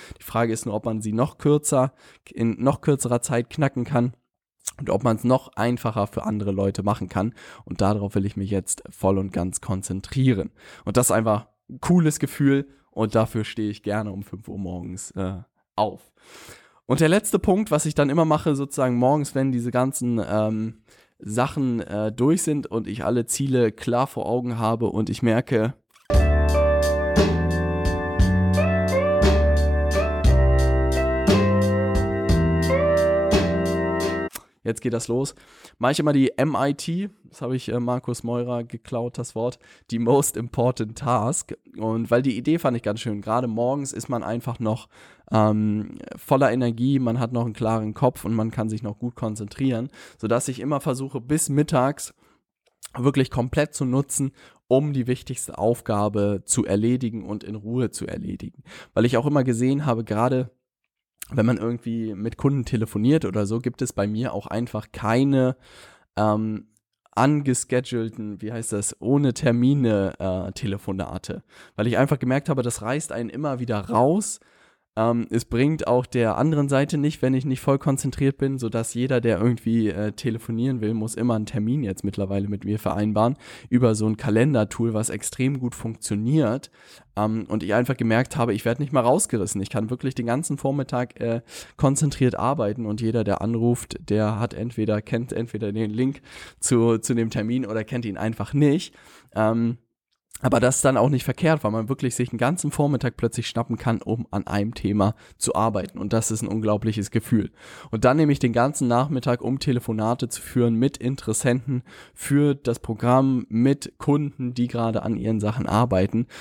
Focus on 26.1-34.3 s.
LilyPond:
<<
  \new Staff \with { instrumentName = "Clean electric guitar" } { \time 12/8 \key d \dorian \tempo 4. = 58 e''8 d''4 r2 e''8 d''4. e''8 | d''4 e''8 c''4 r4 d''2~ d''8 | }
  \new Staff \with { instrumentName = "Tonewheel organ" } { \time 12/8 \key d \dorian <fis c' d' a'>1. | <g c' e' bes'>1. | }
  \new Staff \with { instrumentName = "Fingered electric bass" } { \clef bass \time 12/8 \key d \dorian d,4. e,4. fis,4. d,4. | c,4. g,4. e,4. f,4. | }
  \new DrumStaff \with { instrumentName = "Drums" } \drummode { \time 12/8 <hh bd>8 hh8 hh8 <hh sn>8 hh8 <hh bd>8 <hh bd>8 hh8 hh8 <hh sn>8 hh8 <hh sn>8 | <hh bd>8 hh8 hh8 <hh sn>8 hh8 <hh bd>8 <hh bd>8 hh8 hh8 <hh sn>8 hh8 <hh sn>8 | }
>>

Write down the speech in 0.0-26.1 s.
Die Frage ist nur, ob man sie noch kürzer, in noch kürzerer Zeit knacken kann und ob man es noch einfacher für andere Leute machen kann. Und darauf will ich mich jetzt voll und ganz konzentrieren. Und das ist einfach ein cooles Gefühl und dafür stehe ich gerne um 5 Uhr morgens äh, auf. Und der letzte Punkt, was ich dann immer mache, sozusagen morgens, wenn diese ganzen ähm, Sachen äh, durch sind und ich alle Ziele klar vor Augen habe und ich merke,